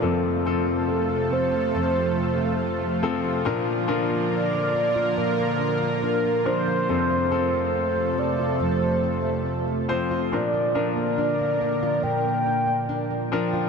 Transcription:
<<
  \new Staff \with { instrumentName = "Soft synth lead" } { \time 4/4 \key bes \major \tempo 4 = 70 a'4. c''8 c''4. r8 | r4 d''4 bes'4 bes'8 c''8~ | c''4. d''8 c''4. r8 | d''4 d''4 g''4. r8 | }
  \new Staff \with { instrumentName = "Grand piano" } { \time 4/4 \key bes \major <f c' a'>8 <f c' a'>2 r4 <f c' a'>8 | <f d' bes'>8 <f d' bes'>2 r4 <f d' bes'>8 | <f c' a'>8 <f c' a'>2 r4 <f c' c''>8 | <f d' bes'>8 <f d' bes'>2 r4 <f d' bes'>8 | }
  \new Staff \with { instrumentName = "Grand piano" } { \clef bass \time 4/4 \key bes \major <f, c>1 | bes,1 | <f, c>1 | bes,1 | }
  \new Staff \with { instrumentName = "Nylon-string guitar" } { \time 4/4 \key bes \major f,16 a16 c'16 a16 c'16 a16 c'16 f'16 f,16 a16 c'16 a16 c'16 a16 c'16 f'16 | bes,16 bes16 d'16 bes16 d'16 bes16 d'16 f'16 bes,16 bes16 d'16 bes16 d'16 bes16 d'16 f'16 | f,16 a16 c'16 a16 c'16 a16 c'16 f'16 f,16 a16 c'16 a16 c'16 a16 c'16 f'16 | bes,16 bes16 d'16 bes16 d'16 bes16 d'16 f'16 bes,16 bes16 d'16 bes16 d'16 bes16 d'16 f'16 | }
  \new Staff \with { instrumentName = "Analog synth pad" } { \time 4/4 \key bes \major << { <c a a'>1 | <d bes bes'>1 | <c a a'>1 | <d bes bes'>1 | } \\ { <f f'>1~ | <f f'>1~ | <f f'>1~ | <f f'>1 | } >> }
>>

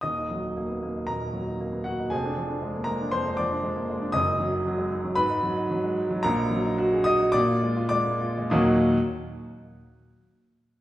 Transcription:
<<
  \new Staff \with { instrumentName = "Grand piano" } { \time 4/4 \key ees \minor \tempo 4 = 113 <ees'' ees'''>2 <bes' bes''>4. <ges' ges''>8 | <aes' aes''>4. <bes' bes''>8 <c'' c'''>8 <d'' d'''>4. | <ees'' ees'''>2 <ces'' ces'''>2 | <bes' bes''>4. <ees'' ees'''>8 <d'' d'''>4 <d'' d'''>4 |
<ees, bes, ges bes ees' ges' ees'''>8 r2. r8 | }
  \new Staff \with { instrumentName = "Grand piano" } { \time 4/4 \key ees \minor <ees,, ees,>16 ees'16 ges16 ees'16 bes16 ces'16 bes16 ees'16 bes,16 ees'16 ges16 ees'16 bes16 ces'16 bes16 ees'16 | <f,, f,>16 d'16 f16 d'16 aes16 bes16 aes16 d'16 f,16 aes16 f16 d'16 aes16 bes16 aes16 d'16 | <ges,, ges,>16 ees'16 ges16 ees'16 ges16 aes16 ees'16 ges16 aes,16 ees'16 ges16 ees'16 ges16 aes16 ees'16 ges16 | <bes,, bes,>16 ees'16 ges16 ees'16 ges'16 aes'16 ges'16 ees'16 bes,16 f'16 aes16 f'16 aes16 bes16 f'16 aes16 |
r1 | }
>>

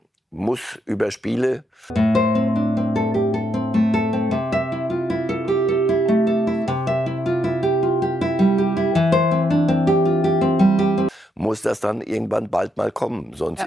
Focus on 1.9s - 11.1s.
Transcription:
\new Staff \with { instrumentName = "Nylon-string guitar" } { \time 3/4 \key a \minor \tempo 4 = 78 << { r16 c''8 r2 r16 | r16 e''8 r2 r16 | r16 e''8 r2 r16 | r16 c''8 r2 r16 | } \\ { a,8 c'16 d'16 c'16 a'16 g'16 a'16 c'16 a16 a'16 c'16 | c8 e'16 f'16 e'16 a'16 g'16 a'16 e'16 a16 a'16 e'16 | c8 e'16 f'16 e'16 g'16 f'16 g'16 e'16 g16 g'16 e'16 | e8 c'16 d'16 c'16 g'16 f'16 g'16 c'16 g16 g'16 c'16 | } >> }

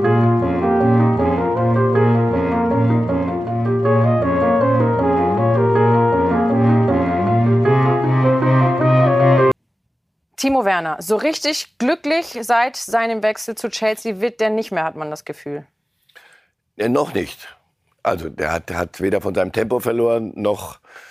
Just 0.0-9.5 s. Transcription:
<<
  \new Staff \with { instrumentName = "Flugelhorn" } { \time 5/4 \key bes \dorian \tempo 4 = 158 f'4. g'4. aes'8 bes'8 c''8 c''8 | bes'1 r4 | des''8 ees''8 des''4 c''8 bes'8 aes'4 des''8 bes'8~ | bes'4. aes'8 g'4 f'4. r8 |
r8 aes'4 c''8 c''4 ees''8. des''8. c''8 | }
  \new Staff \with { instrumentName = "Felt piano" } { \time 5/4 \key bes \dorian aes'8 f'8 des'8 bes8 des'8 ees'8 des'8 f'8 f'8 g'8 | aes'8 f'8 des'8 bes8 des'8 ees'8 des'8 f'8 f'8 g'8 | aes'8 f'8 des'8 bes8 des'8 ees'8 des'8 f'8 f'8 g'8 | aes'8 f'8 des'8 bes8 des'8 ees'8 des'8 f'8 f'8 g'8 |
aes'8 f'8 ees'8 c'8 ees'8 f'8 ees'8 f'8 f'8 g'8 | }
  \new Staff \with { instrumentName = "Cello" } { \clef bass \time 5/4 \key bes \dorian bes,4 f,8 r8 bes,4 f,4 bes,4 | bes,4 f,8 r8 bes,4 f,4 bes,4 | bes,4 f,4 bes,4 f,4 bes,4 | bes,4 f,4 bes,4 f,4 bes,4 |
c4 c4 c4 c4 c4 | }
>>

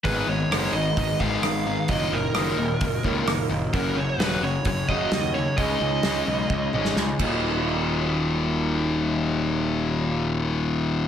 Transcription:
<<
  \new Staff \with { instrumentName = "Lead electric guitar" } { \time 4/4 \key ees \minor \tempo 4 = 130 ces''8 des''4 ees''4 f''4. | ees''8 bes'2. r8 | bes'8 des''16 ces''8. des''8 des''8 ees''4 des''8 | ees''2. r4 |
r1 | r1 | }
  \new Staff \with { instrumentName = "Clean electric guitar" } { \time 4/4 \key ees \minor <aes, ees aes ces' ees'>8 <aes ces' ees'>8 <aes, ees aes ces' ees'>8 <aes ces' ees'>4. <ees aes ces' ees'>8 <aes ces' ees'>8 | <ees, bes, ees ges bes ees'>8 <ees ges bes ees'>8 <ees, bes, ees ges bes ees'>8 <ees ges bes ees'>4. <ees ges bes ees'>8 <ees ges bes ees'>8 | <ges, des ges bes des' ges'>8 <ges des' ges'>8 <ges, des ges bes des' ges'>8 <ges bes des' ges'>4. <ges bes des' ges'>8 <ges bes des' ges'>8 | <des aes des' ees' aes'>8 <des' ees' aes'>8 <des aes des' ees' aes'>8 <des' ees' aes'>4. <aes des' ees' aes'>8 <ees, bes, ees ges bes ees'>8~ |
<ees, bes, ees ges bes ees'>1~ | <ees, bes, ees ges bes ees'>1 | }
  \new Staff \with { instrumentName = "Distorted electric guitar" } { \clef bass \time 4/4 \key ees \minor <aes, ees aes>8 <aes, ees>8 <aes, ees aes>8 <aes, ees>8 <aes, ees>8 <aes, ees aes>8 <aes, ees>8 <aes, ees>8 | <ees, bes, ees>8 <ees, bes,>8 <ees, bes, ees>8 <ees, bes,>8 <ees, bes,>8 <ees, bes, ees>8 <ees, bes,>8 <ees, bes,>8 | <ges, des ges>8 <ges, des>8 <ges, des ges>8 <ges, des>8 <ges, des>8 <ges, des ges>8 <ges, des>8 <ges, des>8 | <des aes des'>8 <des aes>8 <des aes des'>8 <des aes>8 <des aes>8 <des aes des'>8 <des aes>8 <ees, bes, ees>8~ |
<ees, bes, ees>1~ | <ees, bes, ees>1 | }
  \new Staff \with { instrumentName = "Picked electric bass" } { \clef bass \time 4/4 \key ees \minor aes,,8 aes,,8 ges,,8 aes,,8 aes,,8 aes,,8 aes,,4 | ges,,8 ges,,8 ges,,8 ees,,8 ges,,8 des,8 ges,,8 ges,,8 | ges,,8 ges,,8 ees,,8 ges,,8 ges,,8 ges,,8 ees,4 | des,8 des,8 des,8 ces,8 des,8 aes,,8 des,8 ees,,8~ |
ees,,1~ | ees,,1 | }
  \new DrumStaff \with { instrumentName = "Drums" } \drummode { \time 4/4 <hho bd>4 <hho ss>4 <hho bd>8 bd8 <hho ss>4 | <hho bd>4 <hho ss>4 <hho bd>8 bd8 <hho ss>4 | <hho bd>4 <hho sn>4 <hho bd>8 bd8 <hho sn>4 | <hho bd>4 <hho sn>4 bd8 toml16 sn16 sn8 <cymc bd>8 |
r4 r4 r4 r4 | r4 r4 r4 r4 | }
>>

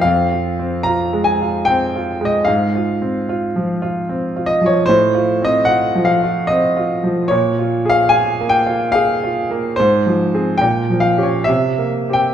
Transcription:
\new Staff \with { instrumentName = "Grand piano" } { \time 3/4 \key f \minor \tempo 4 = 74 << { f''4 bes''8 aes''8 g''8. ees''16 | f''2~ f''8 ees''16 des''16 | c''8. ees''16 ges''8 f''8 ees''4 | des''8. f''16 aes''8 g''8 f''4 |
c''4 g''8 f''16 des''16 e''8. g''16 | } \\ { \tuplet 3/2 { f,8 f'8 c'8 f'8 aes8 f'8 c'8 f'8 aes8 } | \tuplet 3/2 { aes,8 f'8 c'8 f'8 f8 f'8 c'8 f'8 f8 } | \tuplet 3/2 { a,8 f'8 c'8 f'8 f8 f'8 c'8 f'8 f8 } | \tuplet 3/2 { bes,8 f'8 aes'8 f'8 bes8 f'8 aes'8 f'8 bes8 } |
\tuplet 3/2 { aes,8 f8 <c' aes'>8 bes,8 f8 <des' g'>8 c8 bes8 <c' g'>8 } | } >> }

